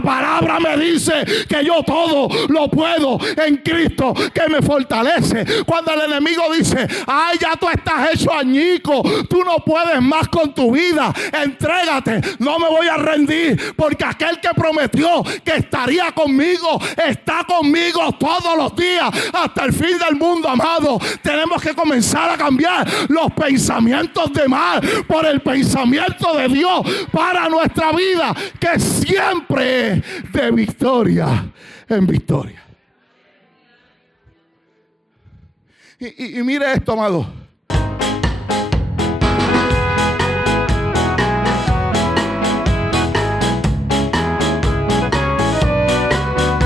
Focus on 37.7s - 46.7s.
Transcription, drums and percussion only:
37.74 kick loud
37.74 hi-hat pedal medium
38.01 closed hi-hat loud
38.23 kick loud
38.23 cross-stick loud
38.50 closed hi-hat medium
38.72 kick loud
38.99 closed hi-hat medium
39.21 kick loud
39.21 snare medium
39.38 snare medium
39.54 snare loud
39.70 kick loud
39.70 closed hi-hat medium
39.98 closed hi-hat medium
40.19 cross-stick loud
40.19 closed hi-hat medium
40.46 closed hi-hat medium
40.69 kick loud
40.69 closed hi-hat medium
40.95 closed hi-hat medium
41.18 cross-stick loud
41.18 closed hi-hat medium
41.45 cross-stick medium
41.45 open hi-hat medium
41.68 kick loud
41.68 closed hi-hat medium
41.94 closed hi-hat loud
42.17 cross-stick loud
42.17 closed hi-hat medium
42.44 closed hi-hat medium
42.66 kick loud
42.66 closed hi-hat medium
42.93 closed hi-hat medium
43.15 cross-stick loud
43.15 closed hi-hat medium
43.41 closed hi-hat medium
43.63 kick loud
43.63 closed hi-hat medium
43.91 closed hi-hat loud
44.13 cross-stick loud
44.13 closed hi-hat medium
44.40 closed hi-hat medium
44.63 kick loud
44.63 closed hi-hat medium
44.90 closed hi-hat medium
45.12 cross-stick loud
45.12 closed hi-hat medium
45.38 open hi-hat medium
45.61 kick loud
45.61 closed hi-hat medium
45.88 closed hi-hat medium
46.11 cross-stick loud
46.11 closed hi-hat medium
46.38 closed hi-hat medium
46.61 kick loud
46.61 closed hi-hat medium

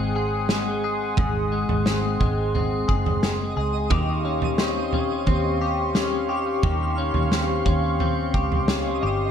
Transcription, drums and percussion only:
0.49 snare loud
1.17 kick loud
1.17 floor tom loud
1.69 floor tom medium
1.86 snare medium
2.21 kick medium
2.21 floor tom medium
2.55 floor tom medium
2.89 kick medium
3.06 floor tom medium
3.23 snare medium
3.90 kick loud
3.90 floor tom medium
4.42 floor tom medium
4.58 snare medium
4.93 floor tom medium
5.26 kick medium
5.26 floor tom medium
5.95 snare loud
6.63 kick loud
6.63 floor tom medium
7.14 floor tom medium
7.32 snare loud
7.65 kick medium
7.65 floor tom medium
8.00 floor tom medium
8.34 kick medium
8.52 floor tom medium
8.68 snare loud

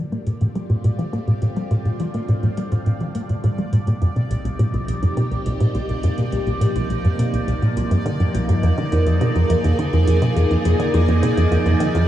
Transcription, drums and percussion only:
0.12 closed hi-hat soft
0.27 closed hi-hat medium
0.41 closed hi-hat soft
0.55 closed hi-hat soft
0.70 closed hi-hat soft
0.70 low bongo soft
0.84 closed hi-hat medium
0.99 closed hi-hat soft
1.13 closed hi-hat soft
1.28 closed hi-hat soft
1.42 closed hi-hat medium
1.56 closed hi-hat soft
1.71 closed hi-hat soft
1.71 low bongo soft
1.85 closed hi-hat soft
2.00 closed hi-hat medium
2.14 closed hi-hat soft
2.29 closed hi-hat soft
2.43 closed hi-hat soft
2.57 closed hi-hat medium
2.72 closed hi-hat soft
2.72 low bongo soft
2.86 closed hi-hat soft
3.00 closed hi-hat soft
3.15 closed hi-hat medium
3.29 closed hi-hat soft
3.44 closed hi-hat soft
3.58 closed hi-hat soft
3.73 closed hi-hat medium
3.73 low bongo soft
3.87 closed hi-hat soft
4.02 closed hi-hat soft
4.16 closed hi-hat soft
4.31 closed hi-hat medium
4.45 closed hi-hat medium
4.59 closed hi-hat soft
4.74 closed hi-hat soft
4.74 low bongo soft
4.88 closed hi-hat medium
5.03 closed hi-hat medium
5.17 closed hi-hat soft
5.31 closed hi-hat soft
5.46 closed hi-hat medium
5.60 closed hi-hat soft
5.75 closed hi-hat medium
5.75 low bongo soft
5.89 closed hi-hat soft
6.03 closed hi-hat medium
6.18 closed hi-hat medium
6.32 closed hi-hat soft
6.47 closed hi-hat soft
6.61 closed hi-hat medium
6.76 closed hi-hat medium
6.76 low bongo soft
6.90 closed hi-hat soft
7.05 closed hi-hat soft
7.19 closed hi-hat medium
7.34 closed hi-hat medium
7.48 closed hi-hat soft
7.62 closed hi-hat soft
7.77 closed hi-hat medium
7.77 low bongo soft
7.91 closed hi-hat soft
8.06 closed hi-hat soft
8.20 closed hi-hat soft
8.35 closed hi-hat medium
8.49 closed hi-hat soft
8.63 closed hi-hat soft
8.78 closed hi-hat soft
8.92 closed hi-hat medium
8.92 low bongo soft
9.07 closed hi-hat soft
9.21 closed hi-hat soft
9.36 closed hi-hat soft
9.50 closed hi-hat medium
9.64 closed hi-hat soft
9.79 closed hi-hat soft
9.93 closed hi-hat soft
9.93 low bongo soft
10.07 closed hi-hat medium
10.22 closed hi-hat soft
10.37 closed hi-hat soft
10.51 closed hi-hat soft
10.65 closed hi-hat medium
10.80 closed hi-hat soft
10.94 closed hi-hat soft
10.94 low bongo soft
11.08 closed hi-hat soft
11.23 closed hi-hat medium
11.37 closed hi-hat soft
11.52 closed hi-hat soft
11.66 closed hi-hat soft
11.80 closed hi-hat medium
11.95 closed hi-hat soft
11.95 low bongo soft

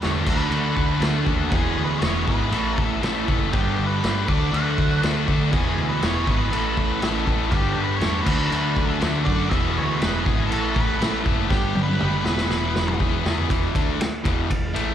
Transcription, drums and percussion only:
0.02 snare loud
0.02 crash medium
0.26 kick loud
0.26 crash medium
0.52 crash medium
0.77 kick medium
1.02 snare loud
1.02 crash medium
1.27 kick medium
1.51 kick loud
1.51 crash medium
2.02 snare loud
2.02 crash medium
2.28 kick medium
2.52 crash medium
2.78 kick medium
3.03 snare loud
3.03 crash medium
3.28 kick medium
3.53 kick loud
3.53 crash medium
4.04 snare loud
4.04 crash medium
4.28 kick loud
4.54 crash medium
4.78 kick medium
5.03 snare loud
5.03 crash medium
5.28 kick medium
5.53 kick loud
5.53 crash medium
6.02 snare loud
6.02 crash medium
6.27 kick medium
6.53 crash medium
6.77 kick medium
7.02 snare loud
7.02 crash medium
7.27 kick medium
7.52 kick loud
7.52 crash soft
8.01 snare loud
8.01 crash medium
8.27 kick loud
8.27 crash loud
8.52 crash medium
8.76 kick medium
9.01 snare loud
9.01 crash medium
9.27 kick medium
9.52 kick loud
9.52 crash medium
10.02 snare loud
10.02 crash medium
10.26 kick loud
10.52 crash medium
10.76 kick medium
11.02 snare loud
11.02 crash medium
11.26 kick medium
11.50 kick loud
11.50 snare medium
11.75 high tom medium
11.88 high tom medium
12.00 mid tom medium
12.26 snare medium
12.38 snare medium
12.50 snare medium
12.76 snare medium
12.88 mid tom medium
13.00 kick medium
13.26 snare loud
13.38 floor tom medium
13.50 kick loud
13.50 ride medium
13.75 kick loud
13.75 ride medium
14.01 snare loud
14.01 ride medium
14.25 kick loud
14.25 ride medium
14.51 kick medium
14.51 ride loud
14.76 ride medium

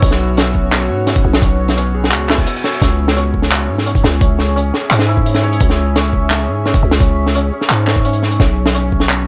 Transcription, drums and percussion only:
0.02 kick loud
0.02 closed hi-hat medium
0.05 closed hi-hat soft
0.08 snare medium
0.08 closed hi-hat soft
0.37 snare medium
0.37 closed hi-hat medium
0.55 kick medium
0.72 clap loud
0.72 snare medium
0.72 closed hi-hat medium
1.07 snare soft
1.07 closed hi-hat medium
1.16 kick loud
1.16 closed hi-hat medium
1.33 snare medium
1.33 closed hi-hat soft
1.42 kick loud
1.42 closed hi-hat medium
1.68 snare soft
1.68 closed hi-hat medium
1.78 closed hi-hat medium
2.04 snare medium
2.11 clap loud
2.11 closed hi-hat medium
2.29 clap medium
2.29 snare medium
2.38 kick medium
2.47 closed hi-hat medium
2.56 closed hi-hat medium
2.64 snare medium
2.73 closed hi-hat medium
2.82 kick loud
2.82 snare medium
2.82 closed hi-hat medium
3.08 snare medium
3.16 closed hi-hat medium
3.34 kick medium
3.42 snare medium
3.51 clap loud
3.51 closed hi-hat medium
3.78 snare soft
3.86 closed hi-hat medium
3.95 kick loud
3.95 closed hi-hat medium
4.04 snare medium
4.13 closed hi-hat soft
4.21 kick loud
4.21 closed hi-hat medium
4.39 snare medium
4.57 closed hi-hat medium
4.74 snare medium
4.91 clap loud
4.91 closed hi-hat loud
4.99 snare medium
5.17 kick medium
5.26 closed hi-hat medium
5.34 snare medium
5.34 closed hi-hat medium
5.53 closed hi-hat medium
5.60 kick loud
5.60 closed hi-hat medium
5.70 snare medium
5.96 snare medium
5.96 closed hi-hat medium
6.13 kick medium
6.30 clap loud
6.30 snare medium
6.30 closed hi-hat medium
6.66 snare medium
6.66 closed hi-hat medium
6.74 kick loud
6.74 closed hi-hat medium
6.91 snare medium
6.91 closed hi-hat soft
7.00 kick loud
7.00 closed hi-hat medium
7.27 snare soft
7.35 closed hi-hat medium
7.61 snare soft
7.70 clap loud
7.70 closed hi-hat medium
7.87 clap medium
7.87 snare medium
7.96 kick medium
8.05 closed hi-hat medium
8.13 closed hi-hat medium
8.23 snare soft
8.31 closed hi-hat medium
8.40 kick loud
8.40 snare soft
8.40 closed hi-hat medium
8.66 snare medium
8.74 closed hi-hat medium
8.92 kick medium
9.00 snare medium
9.09 clap loud
9.09 closed hi-hat medium

